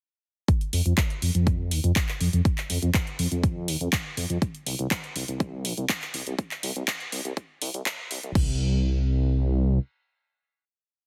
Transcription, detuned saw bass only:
0.73 0.81 F2 medium
0.86 0.93 F2 medium
1.22 1.30 F2 medium
1.35 1.73 F2 medium
1.71 1.79 D#2 medium
1.84 1.92 F2 medium
2.21 2.29 F2 medium
2.33 2.41 F2 medium
2.70 2.78 F2 loud
2.82 2.90 F2 medium
3.19 3.27 F2 medium
3.32 3.70 F2 medium
3.68 3.76 D#2 loud
3.81 3.88 F2 medium
4.17 4.25 F2 loud
4.30 4.38 F2 medium
4.66 4.75 C2 medium
4.79 4.87 C2 medium
5.16 5.24 C2 medium
5.28 5.66 C2 medium
5.65 5.73 A#1 medium
5.78 5.85 C2 medium
6.14 6.22 C2 loud
6.27 6.34 C2 medium
6.63 6.71 C2 loud
6.76 6.83 C2 medium
7.12 7.20 C2 medium
7.25 7.33 C2 medium
7.62 7.70 C2 loud
7.74 7.82 C2 medium
8.11 8.19 C2 loud
8.23 8.31 C2 medium
8.35 9.79 C2 loud

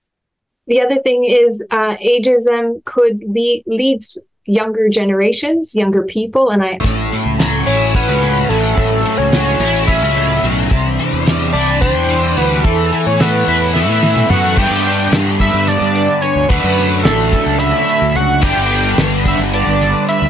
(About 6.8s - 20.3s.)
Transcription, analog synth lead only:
7.66 7.92 C#5 medium
7.66 7.92 G#5 medium
7.95 8.50 B4 medium
7.95 8.50 F#5 medium
8.49 8.76 A4 medium
8.49 8.76 E5 medium
8.77 9.19 A4 medium
8.77 9.19 E5 medium
9.17 9.30 C#5 medium
9.17 9.30 G#5 medium
9.31 9.83 C#5 medium
9.31 9.83 G#5 medium
9.87 10.46 E5 loud
9.87 10.46 B5 loud
11.52 11.79 D5 loud
11.52 11.79 A5 loud
11.81 12.38 C5 loud
11.81 12.38 G5 loud
12.37 12.65 B4 medium
12.37 12.65 F#5 medium
12.64 13.05 A4 medium
12.64 13.05 E5 medium
13.07 13.22 C#5 medium
13.07 13.22 G#5 medium
13.21 13.73 B4 medium
13.21 13.73 F#5 medium
13.74 14.31 E5 medium
13.74 14.31 B5 medium
14.30 14.59 F#5 medium
14.30 14.59 C#6 medium
14.57 15.12 G5 loud
14.57 15.12 D6 loud
15.41 15.69 E5 medium
15.41 15.69 B5 medium
15.68 16.21 D5 medium
15.68 16.21 A5 medium
16.22 16.48 C#5 medium
16.22 16.48 G#5 medium
16.49 17.01 B4 loud
16.49 17.01 F#5 loud
17.03 17.60 A4 medium
17.03 17.58 E5 medium
17.58 18.17 E5 loud
17.58 18.17 B5 loud
18.16 18.44 F#5 loud
18.16 18.44 C#6 loud
18.43 18.98 G5 loud
18.43 18.98 D6 loud
19.28 19.40 E5 medium
19.28 19.40 B5 medium
19.54 20.05 D5 medium
19.54 20.05 A5 medium
20.09 20.30 E5 medium
20.09 20.30 B5 medium

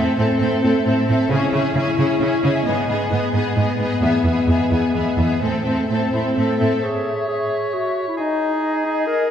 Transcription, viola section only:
0.00 0.16 C4 soft
0.17 0.38 C4 soft
0.39 0.61 C4 soft
0.62 0.83 C4 soft
0.85 1.06 C4 soft
1.07 1.29 C4 soft
1.30 1.51 C#4 soft
1.52 1.73 C#4 soft
1.75 1.97 C#4 soft
1.99 2.18 C#4 soft
2.19 2.42 C#4 soft
2.43 2.65 C#4 soft
2.65 2.87 B3 medium
2.88 3.10 B3 soft
3.11 3.33 B3 soft
3.34 3.56 B3 soft
3.57 3.78 B3 soft
3.79 4.00 B3 soft
4.01 4.23 B3 soft
4.24 4.47 B3 soft
4.48 4.69 B3 soft
4.70 4.92 B3 soft
4.93 5.17 B3 soft
5.18 5.41 B3 soft
5.42 5.65 C4 soft
5.66 5.88 C4 soft
5.89 6.11 C4 soft
6.13 6.35 C4 soft
6.36 6.57 C4 soft
6.59 6.82 C4 soft

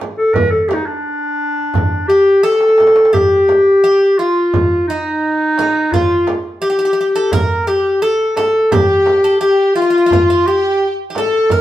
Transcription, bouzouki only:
2.10 2.43 G4 medium
2.43 3.12 A4 medium
3.13 3.83 G4 medium
3.84 4.16 G4 medium
4.19 4.89 F4 medium
4.90 5.58 D#4 medium
5.59 5.93 D#4 medium
5.94 6.33 F4 medium
6.62 6.69 G4 medium
6.70 6.77 G4 medium
6.79 6.84 G4 medium
6.85 6.92 G4 medium
6.93 6.99 G4 medium
7.01 7.07 G4 medium
7.16 7.32 A4 medium
7.33 7.67 A#4 loud
7.67 8.00 G4 medium
8.02 8.36 A4 medium
8.37 8.72 A4 medium
8.72 9.24 G4 medium
9.24 9.40 A4 medium
9.41 9.75 G4 medium
9.76 9.81 F4 medium
9.82 9.89 F4 medium
9.90 9.97 F4 medium
9.98 10.05 F4 soft
10.06 10.12 F4 medium
10.13 10.21 F4 medium
10.30 10.47 F4 medium
10.48 10.87 G4 medium
11.10 11.17 G4 medium
11.18 11.51 A4 medium
11.52 11.60 A#4 medium

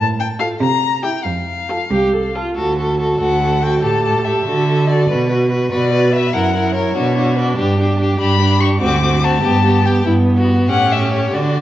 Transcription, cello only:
0.00 0.48 A2 medium
0.60 1.12 C3 medium
1.25 1.77 F2 soft
1.90 2.43 C2 medium
2.56 3.13 D2 soft
3.20 3.75 D2 soft
3.83 4.39 A2 soft
4.46 5.02 D3 soft
5.09 5.64 B2 soft
5.72 6.27 B2 soft
6.34 6.88 F#2 medium
6.96 7.51 B2 medium
7.58 8.12 G2 medium
8.20 8.74 G2 medium
8.82 9.37 D2 medium
9.44 9.99 G2 medium
10.06 10.66 G2 medium
10.70 11.34 A2 medium
11.35 11.62 D3 soft

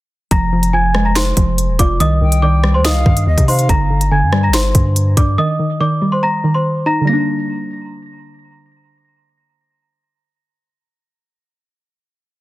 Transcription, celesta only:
0.31 0.71 A#5 loud
0.31 0.71 A#6 medium
0.73 1.03 G#5 medium
0.73 1.04 G#6 medium
1.05 1.14 A#5 medium
1.05 1.15 A#6 medium
1.16 1.76 C5 medium
1.16 1.75 C6 medium
1.79 1.98 D5 medium
1.79 1.97 D6 medium
2.00 2.40 D#5 medium
2.00 2.40 D#6 loud
2.42 2.73 D5 medium
2.42 2.72 D6 loud
2.74 2.84 C5 medium
2.74 2.83 C6 medium
2.85 3.45 D#5 medium
2.85 3.44 D#6 medium
3.48 3.67 C5 medium
3.48 3.66 C6 medium
3.69 4.09 A#5 loud
3.69 4.09 A#6 medium
4.11 4.41 G#5 medium
4.11 4.42 G#6 medium
4.43 4.52 A#5 medium
4.43 4.53 A#6 medium
4.54 5.14 C5 medium
4.54 5.13 C6 medium
5.17 5.35 D5 medium
5.17 5.35 D6 medium
5.38 5.78 D#5 medium
5.38 5.78 D#6 loud
5.81 6.11 D5 medium
5.81 6.10 D6 loud
6.12 6.22 C5 medium
6.12 6.21 C6 medium
6.23 6.53 A#5 loud
6.23 6.53 A#6 medium
6.54 6.85 C5 medium
6.54 6.84 C6 medium
6.86 7.04 A#5 medium
6.86 7.05 A#6 medium
7.07 8.30 A#6 medium

